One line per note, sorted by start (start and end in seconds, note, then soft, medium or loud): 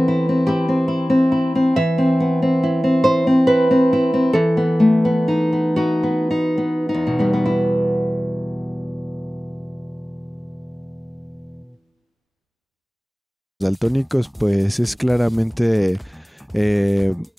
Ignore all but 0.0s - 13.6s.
0.00 1.72 E3 soft
0.00 0.87 B3 soft
0.00 0.28 C4 soft
0.00 0.43 A4 medium
0.08 0.47 E4 soft
0.29 0.67 C4 soft
0.47 0.87 E4 soft
0.47 1.72 G4 medium
0.69 1.09 C4 soft
0.88 1.31 E4 soft
1.10 1.54 C4 soft
1.32 1.76 E4 soft
1.55 1.77 C4 soft
1.76 4.30 E3 soft
1.76 2.98 E5 medium
1.98 2.41 C4 soft
2.20 3.46 B3 soft
2.42 2.82 C4 soft
2.63 3.04 E4 soft
2.84 3.26 C4 soft
3.04 3.47 E4 soft
3.04 3.44 C5 medium
3.27 3.70 C4 soft
3.47 3.92 E4 soft
3.47 4.31 B4 medium
3.71 4.12 C4 soft
3.93 4.35 E4 soft
4.14 4.35 C4 soft
4.33 6.94 E3 soft
4.33 5.73 A4 medium
4.57 5.04 B3 soft
4.80 6.29 A3 soft
5.05 5.51 B3 soft
5.28 5.76 D#4 soft
5.53 6.02 B3 soft
5.76 6.29 D#4 soft
5.76 7.20 F#4 medium
6.03 6.56 B3 soft
6.31 6.88 D#4 soft
6.58 7.18 B3 soft
6.89 7.47 D#4 soft
6.94 11.61 E2 soft
7.07 11.73 B2 soft
7.19 11.86 G3 soft
7.19 7.32 B3 soft
7.33 12.00 B3 soft
7.46 12.12 E4 soft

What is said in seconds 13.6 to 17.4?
daltónicos, pues es claramente eh,